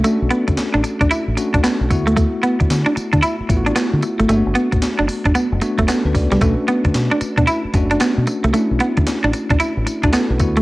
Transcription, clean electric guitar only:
X:1
M:4/4
L:1/16
Q:"Swing 16ths" 1/4=113
K:Bm
V:1 name="Clean electric guitar"
A, z B, z2 D z D E z2 D B, z2 A, | A, z B, z2 D z D E z2 D B, z2 A, | A, z B, z2 D z D B, z2 A, B, z2 G, | A, z B, z2 D z D E z2 D B, z2 A, |
A, z B, z2 D z D E z2 D B, z2 A, |]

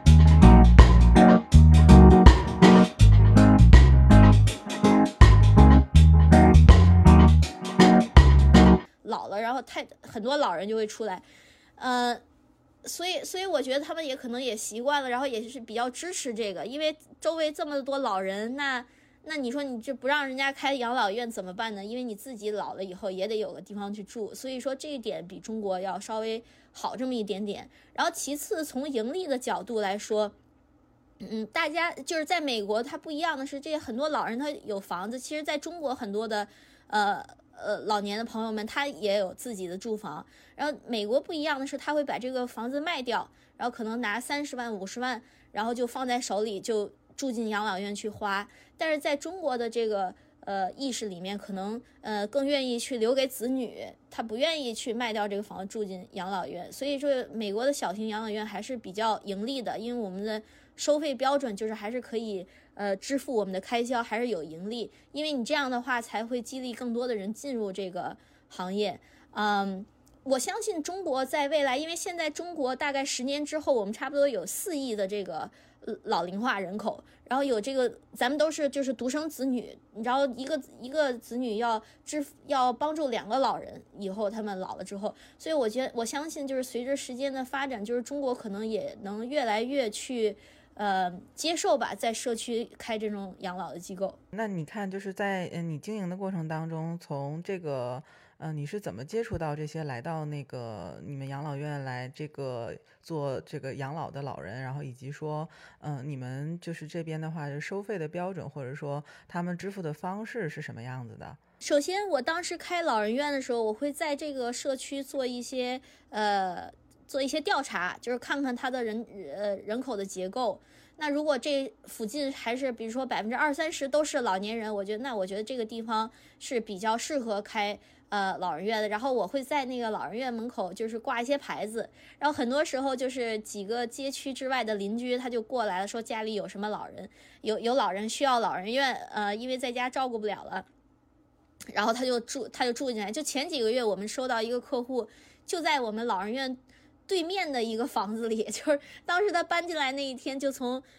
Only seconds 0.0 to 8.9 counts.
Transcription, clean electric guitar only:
X:1
M:4/4
L:1/16
Q:"Swing 16ths" 1/4=81
K:Abmix
V:1 name="Clean electric guitar"
z2 [G,B,EG] z3 [G,B,EG] z3 [G,B,EG] [G,B,EG] z2 [G,B,EG] z | z2 [A,CEA] z3 [A,CEA] z3 [A,CEA] z3 [A,CEA] z | z2 [G,B,EG] z3 [G,B,EG] z3 [G,B,EG] z3 [G,B,EG] z |]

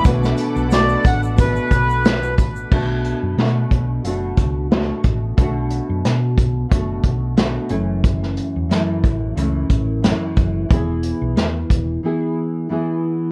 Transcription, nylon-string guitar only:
X:1
M:4/4
L:1/8
Q:"Swing 16ths" 1/4=90
K:Bdor
V:1 name="Nylon-string guitar"
[B,,A,DF]2 [B,,A,DF]2 [B,,A,DF]4 | [B,,A,DF]2 [B,,A,DF]2 [B,,A,DF]2 [B,,A,DF]2 | [B,,A,DF]4 [B,,A,DF]2 [B,,A,DF] [F,,E,A,C]- | [F,,E,A,C]2 [F,,E,A,C]2 [F,,E,A,C]2 [F,,E,A,C]2 |
[E,B,EG]4 [E,B,EG]2 [E,B,EG]2 |]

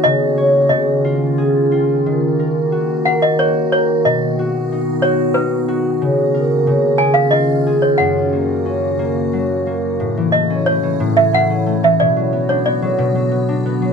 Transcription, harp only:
X:1
M:3/4
L:1/16
Q:1/4=90
K:F#
V:1 name="Harp"
C,2 c2 C,2 E2 G2 E2 | D,2 A2 F2 A2 F2 A2 | B,,2 F2 D2 F2 D2 F2 | C,2 A2 C,2 G2 E2 G2 |
F,,2 A,2 C2 A,2 F,2 A,2 | =A,, =E, =A, C A, E, A,, E, A, C A, E, | B,, F, B, =D B, F, B,, F, B, D B, F, |]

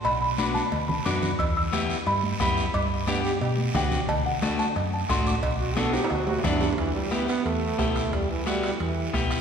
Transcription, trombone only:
X:1
M:4/4
L:1/16
Q:1/4=178
K:Bphr
V:1 name="Trombone"
z16 | z16 | z4 B,2 G2 G3 z4 z | z16 |
z2 F2 A2 G2 F2 F2 D4 | [K:Em] E,2 G,2 B,2 B,2 A,8 | G,2 E,2 G,2 G,2 E,4 z4 |]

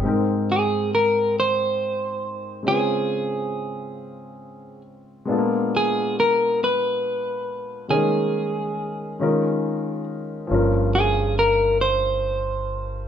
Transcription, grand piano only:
X:1
M:6/8
L:1/8
Q:3/8=46
K:Ab
V:1 name="Grand piano"
[A,CEBg]6 | [A,CDF_c=c]6 | [A,B,_C=DF=A]6 | [G,A,B,DEB]3 [A,DEFB]3 |
[F,B,DFB]6 |]
V:2 name="Grand piano" clef=bass
A,,3 z3 | D,3 z3 | B,,3 z3 | E,3 E,3 |
G,,3 z3 |]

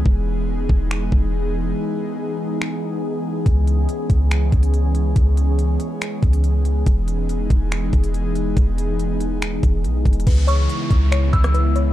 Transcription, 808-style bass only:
X:1
M:4/4
L:1/8
Q:1/4=141
K:E
V:1 name="808-style bass" clef=bass
E,,,3 E,,,2 E,,,3 | z8 | C,,2 z C,,2 C,,3 | C,,3 z2 C,,3 |
E,,,3 E,,,2 E,,,3 | E,,,4- E,,, E,,, B,,, E,,, | C,,2 z C,,2 C,,3 |]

